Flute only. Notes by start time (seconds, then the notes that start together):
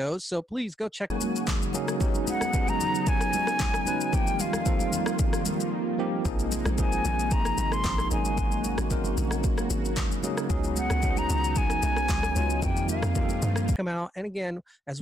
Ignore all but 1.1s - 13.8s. Already playing: G#5
2.29 F#5
2.69 A#5
3.08 G#5
4.14 G5
4.41 F5
6.80 G#5
7.33 A#5
7.73 C6
8.12 G#5
10.77 F#5
11.18 A#5
11.58 G#5
12.64 G5
12.90 F5